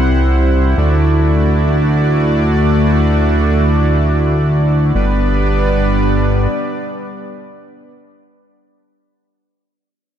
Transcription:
0.00 0.75 C2 medium
0.00 0.73 G3 medium
0.00 0.74 C4 medium
0.00 4.91 E4 medium
0.00 0.74 C5 medium
0.00 0.75 F#5 medium
0.77 4.92 D2 medium
0.77 4.91 A3 medium
0.77 4.91 D4 medium
0.77 4.91 F#4 medium
0.77 4.91 D5 medium
4.95 6.48 G1 medium
4.95 7.93 G3 medium
4.95 7.93 B3 medium
4.95 7.93 D4 medium
4.95 7.93 B4 medium
4.95 7.93 D5 medium

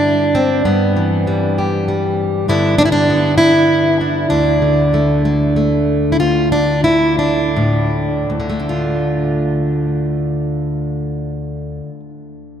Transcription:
0.00 0.65 G2 medium
0.00 0.65 D3 medium
0.00 0.66 D4 loud
0.35 0.65 C4 medium
0.65 2.45 G2 medium
0.65 1.95 B3 medium
0.97 2.45 E3 medium
1.27 1.87 G3 soft
1.58 2.45 G4 soft
1.88 2.49 G3 soft
2.48 4.27 G2 medium
2.48 2.77 D3 medium
2.48 3.09 B3 soft
2.48 2.78 D4 medium
2.48 2.78 E4 loud
2.78 4.61 D3 medium
2.78 2.85 D4 loud
2.85 2.92 E4 medium
2.92 3.37 D4 loud
3.10 4.27 B3 soft
3.38 4.29 E4 loud
4.01 4.30 D4 soft
4.30 6.19 D2 medium
4.30 6.12 D4 medium
4.62 6.86 D3 medium
4.94 5.24 A3 medium
5.25 5.55 A3 soft
5.56 6.17 A3 soft
6.12 6.19 E4 medium
6.20 8.29 D2 medium
6.20 6.52 F4 loud
6.52 6.84 D4 medium
6.84 8.38 D3 medium
6.84 7.18 E4 medium
7.19 8.28 D4 medium
7.56 8.30 A2 medium
8.30 11.80 D2 medium
8.40 11.90 D3 soft
8.50 12.00 A3 medium
8.60 12.10 D4 medium
8.69 11.83 F4 medium

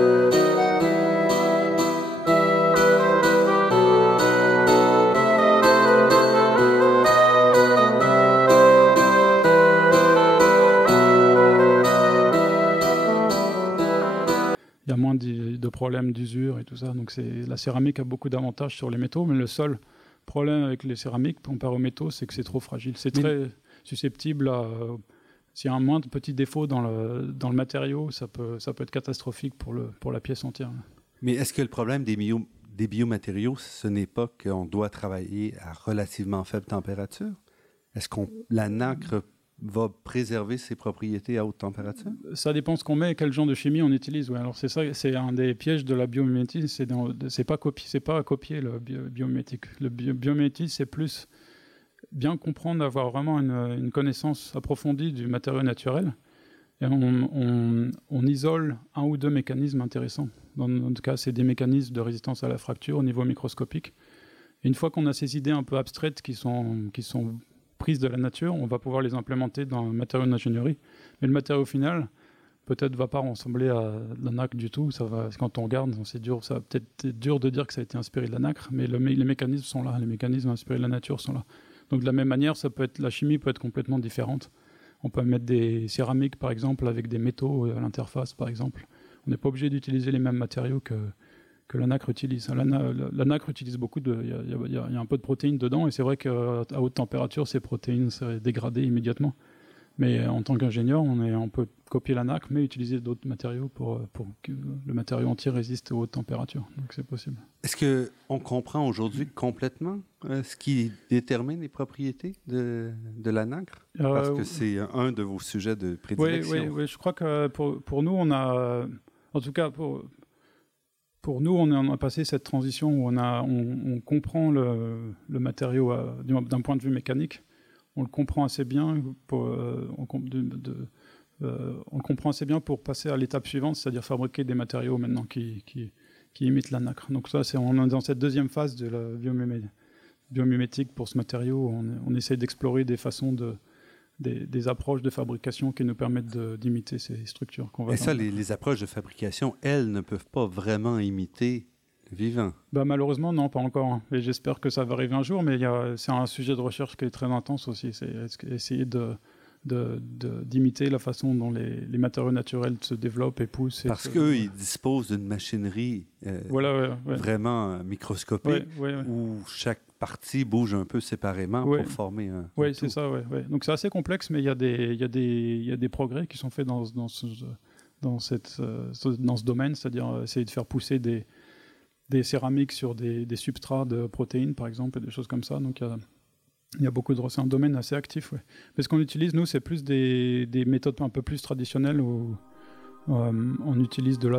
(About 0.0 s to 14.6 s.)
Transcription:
0.00 0.28 B2 soft
0.00 0.31 B2 medium
0.00 0.30 F#3 medium
0.00 0.31 D#4 medium
0.00 0.32 B4 medium
0.31 0.77 D#3 soft
0.31 0.82 D#3 medium
0.31 0.82 F#3 medium
0.31 0.67 B3 soft
0.31 0.82 D#4 medium
0.31 0.67 D#4 soft
0.31 0.67 F#4 soft
0.31 0.56 D#5 medium
0.57 0.80 F#5 medium
0.80 1.98 E3 soft
0.80 2.03 E3 medium
0.80 2.02 G3 medium
0.80 2.02 E4 medium
0.80 2.01 E5 medium
1.29 1.64 B3 soft
1.29 1.65 E4 soft
1.29 1.65 G4 soft
1.78 2.13 B3 soft
1.78 2.13 E4 soft
1.78 2.14 G4 soft
2.26 3.66 E3 medium
2.26 3.67 E3 medium
2.26 2.72 G3 medium
2.26 2.76 E5 loud
2.26 2.72 E5 medium
2.75 3.22 G3 medium
2.75 3.10 B3 medium
2.75 3.10 E4 medium
2.75 3.10 G4 medium
2.75 2.98 B4 medium
2.75 2.99 B4 loud
2.99 3.22 C5 medium
2.99 3.21 C5 medium
3.22 3.72 G3 medium
3.22 3.57 B3 medium
3.22 3.58 E4 medium
3.22 3.58 G4 medium
3.22 3.33 B4 loud
3.22 3.46 B4 medium
3.47 3.70 G4 medium
3.70 5.12 B2 medium
3.70 5.11 B2 medium
3.70 4.18 F#3 medium
3.70 4.18 A4 medium
3.70 4.19 A4 medium
4.18 5.16 F#3 medium
4.18 4.53 B3 medium
4.18 4.53 D#4 medium
4.18 4.54 F#4 medium
4.18 4.69 B4 loud
4.18 4.69 B4 medium
4.67 5.01 B3 medium
4.67 5.01 D#4 medium
4.67 5.02 F#4 medium
4.67 5.14 A4 medium
4.67 5.13 A4 loud
5.14 6.55 C3 medium
5.14 6.54 C3 medium
5.14 5.61 A3 medium
5.14 5.38 E5 loud
5.14 5.40 E5 medium
5.38 5.61 D#5 loud
5.38 5.62 D#5 loud
5.61 6.08 A3 medium
5.61 5.97 A3 medium
5.61 5.97 E4 medium
5.61 5.97 A4 medium
5.61 5.87 C5 loud
5.61 5.70 C5 medium
5.85 6.10 B4 loud
5.85 6.10 B4 medium
6.09 6.60 A3 medium
6.09 6.45 A3 medium
6.09 6.45 E4 medium
6.09 6.45 A4 medium
6.09 6.21 C5 loud
6.09 6.34 C5 medium
6.34 6.58 A4 loud
6.34 6.56 A4 medium
6.56 8.02 B2 medium
6.56 7.98 B2 medium
6.56 7.05 B3 medium
6.56 6.82 B4 loud
6.56 6.63 B4 medium
6.80 7.04 C5 loud
6.80 6.88 C5 medium
7.04 7.53 B3 medium
7.04 7.40 F#4 medium
7.04 7.41 B4 medium
7.04 7.52 D#5 loud
7.04 7.55 D#5 loud
7.53 7.80 B3 medium
7.53 7.88 F#4 medium
7.53 7.76 B4 medium
7.53 7.76 B4 loud
7.53 7.89 B4 medium
7.77 8.00 A3 medium
7.77 7.83 D#5 loud
7.77 7.88 D#5 loud
8.00 9.16 C3 medium
8.00 9.12 C3 medium
8.00 8.34 G3 medium
8.00 8.47 E5 loud
8.47 8.95 G3 medium
8.47 8.84 C4 medium
8.47 8.84 E4 medium
8.47 8.84 G4 medium
8.47 8.95 C5 loud
8.95 9.43 G3 medium
8.95 9.31 C4 medium
8.95 9.31 E4 medium
8.95 9.31 G4 medium
8.95 9.22 C5 loud
8.95 9.43 C5 loud
9.43 10.84 E3 medium
9.43 10.84 E3 loud
9.43 10.11 G3 medium
9.43 9.93 B4 loud
9.91 10.27 B3 medium
9.91 10.27 E4 medium
9.91 10.28 G4 medium
9.91 10.16 C5 medium
9.91 10.15 C5 loud
10.16 10.39 A4 loud
10.16 10.40 A4 loud
10.39 10.89 G3 medium
10.39 10.74 B3 medium
10.39 10.74 E4 medium
10.39 10.75 G4 medium
10.39 10.87 B4 medium
10.39 10.88 B4 loud
10.86 12.28 B2 medium
10.86 12.34 B2 medium
10.86 11.35 F#3 medium
10.86 11.32 B3 medium
10.86 11.32 F#4 medium
10.86 11.32 B4 medium
10.86 11.35 E5 loud
10.86 11.34 E5 loud
11.35 11.83 F#3 medium
11.35 11.58 B4 loud
11.35 11.59 B4 medium
11.59 11.83 C5 medium
11.83 12.33 F#3 medium
11.83 12.19 B3 medium
11.83 12.19 F#4 medium
11.83 12.20 B4 medium
11.83 12.31 D#5 loud
11.83 12.34 D#5 medium
12.32 13.54 E3 medium
12.32 13.51 E3 medium
12.32 12.76 G3 medium
12.32 13.52 E5 loud
12.32 13.55 E5 medium
12.81 13.16 B3 medium
12.81 12.93 B3 medium
12.81 13.16 G4 medium
12.81 13.17 B4 medium
13.05 13.32 A3 medium
13.30 13.54 G3 medium
13.30 13.65 B3 medium
13.30 13.65 G4 soft
13.30 13.66 B4 medium
13.54 13.78 F#3 medium
13.78 14.55 E3 soft
13.78 14.55 E3 medium
13.78 14.23 G3 medium
13.78 14.04 E4 medium
13.78 14.24 B4 medium
14.02 14.26 C4 medium
14.26 14.55 G3 medium
14.26 14.55 B3 medium
14.26 14.55 B3 soft
14.26 14.55 E4 soft
14.26 14.55 G4 soft
14.26 14.55 B4 medium

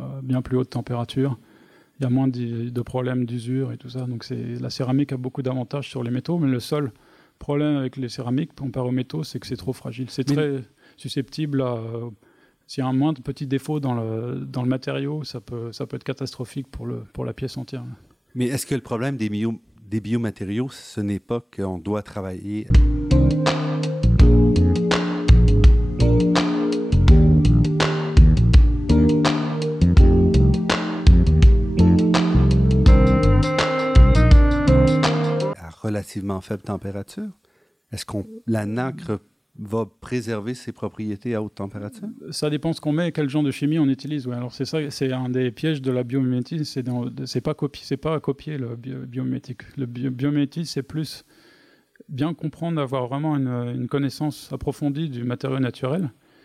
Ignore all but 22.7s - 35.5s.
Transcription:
22.70 23.07 D#3 medium
22.70 23.07 C4 medium
22.70 23.08 D4 medium
22.70 23.08 A#4 medium
22.75 kick loud
22.75 closed hi-hat medium
23.10 23.27 C2 medium
23.10 23.81 D#3 medium
23.10 23.81 C4 medium
23.10 23.82 D4 medium
23.10 23.82 C5 loud
23.10 closed hi-hat medium
23.31 closed hi-hat medium
23.47 clap loud
23.47 closed hi-hat medium
23.83 closed hi-hat medium
24.03 24.16 A#1 loud
24.03 closed hi-hat medium
24.18 24.49 A#1 loud
24.18 25.96 F3 medium
24.18 25.96 A#3 medium
24.18 25.97 D4 medium
24.18 25.97 G#4 loud
24.18 kick loud
24.18 closed hi-hat medium
24.56 24.71 F2 medium
24.56 closed hi-hat medium
24.75 closed hi-hat medium
24.92 clap loud
24.92 closed hi-hat medium
25.28 25.44 A#1 medium
25.28 kick loud
25.28 closed hi-hat medium
25.48 25.61 G#1 medium
25.48 closed hi-hat medium
25.64 kick loud
25.64 closed hi-hat medium
25.99 26.16 A#1 medium
25.99 27.04 F3 loud
25.99 27.05 A#3 medium
25.99 27.05 D4 medium
25.99 27.06 A#4 loud
25.99 closed hi-hat medium
26.20 closed hi-hat medium
26.36 clap loud
26.36 closed hi-hat medium
26.73 closed hi-hat medium
26.92 27.05 F1 medium
26.92 closed hi-hat medium
27.07 27.38 D#2 medium
27.07 28.85 D#3 medium
27.07 28.85 A#3 medium
27.07 28.86 D4 medium
27.07 28.86 G4 medium
27.07 kick loud
27.07 closed hi-hat medium
27.45 27.60 A#1 medium
27.45 closed hi-hat medium
27.65 closed hi-hat medium
27.81 clap loud
27.81 closed hi-hat medium
28.17 28.33 D#2 medium
28.17 kick loud
28.17 closed hi-hat medium
28.37 28.50 A#1 medium
28.37 closed hi-hat medium
28.53 kick loud
28.53 closed hi-hat medium
28.89 29.05 D#2 medium
28.89 29.60 D#3 loud
28.89 29.60 A#3 medium
28.89 29.60 D4 medium
28.89 29.60 A#4 loud
28.89 closed hi-hat medium
29.09 closed hi-hat medium
29.26 clap loud
29.26 closed hi-hat medium
29.62 closed hi-hat medium
29.81 29.94 F2 loud
29.81 closed hi-hat medium
29.97 30.26 F2 loud
29.97 31.74 F3 medium
29.97 31.75 A3 medium
29.97 31.75 D#4 medium
29.97 31.76 G4 loud
29.97 kick loud
29.97 closed hi-hat medium
30.34 30.49 C2 medium
30.34 closed hi-hat medium
30.54 closed hi-hat soft
30.70 clap loud
30.70 closed hi-hat medium
31.06 31.22 F2 medium
31.06 kick loud
31.06 closed hi-hat medium
31.26 31.39 D#2 medium
31.26 closed hi-hat soft
31.42 kick loud
31.42 closed hi-hat medium
31.77 31.94 F2 medium
31.77 32.82 F3 medium
31.77 32.83 A3 medium
31.77 32.83 D#4 medium
31.77 32.84 A4 loud
31.77 closed hi-hat medium
31.99 closed hi-hat medium
32.15 clap loud
32.15 closed hi-hat medium
32.34 32.81 C2 medium
32.51 closed hi-hat medium
32.71 closed hi-hat medium
32.86 33.16 C2 loud
32.86 34.63 D#3 medium
32.86 34.64 C4 medium
32.86 33.39 C4 loud
32.86 34.64 D4 medium
32.86 34.65 A#4 medium
32.86 kick loud
32.86 closed hi-hat medium
32.86 tambourine soft
33.07 tambourine soft
33.23 33.39 G1 medium
33.23 closed hi-hat medium
33.43 34.12 C4 loud
33.43 closed hi-hat medium
33.43 tambourine medium
33.59 clap loud
33.59 closed hi-hat medium
33.59 tambourine soft
33.79 tambourine soft
33.95 34.11 C2 medium
33.95 kick loud
33.95 closed hi-hat medium
34.15 34.28 A#1 medium
34.15 34.34 D#4 loud
34.15 closed hi-hat soft
34.15 tambourine medium
34.32 34.70 D4 loud
34.32 kick loud
34.32 closed hi-hat medium
34.32 tambourine soft
34.51 tambourine soft
34.67 34.83 C2 medium
34.67 35.38 D#3 medium
34.67 35.38 C4 medium
34.67 35.06 C4 loud
34.67 35.38 D4 medium
34.67 35.39 C5 loud
34.67 closed hi-hat medium
34.88 closed hi-hat soft
34.88 tambourine medium
35.04 35.40 A#3 medium
35.04 clap loud
35.04 closed hi-hat medium
35.04 tambourine soft
35.24 tambourine soft
35.40 35.54 G#3 medium
35.40 closed hi-hat medium

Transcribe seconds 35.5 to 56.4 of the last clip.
à relativement faible température? Est-ce qu'on la nacre va préserver ses propriétés à haute température? Ça dépend ce qu'on met et quel genre de chimie on utilise. Ouais. Alors c'est ça, c'est un des pièges de la biomimétisme, c'est c'est pas copier, c'est pas copier le bio, biomimétique. Le c'est plus bien comprendre, avoir vraiment une, connaissance approfondie du matériau naturel.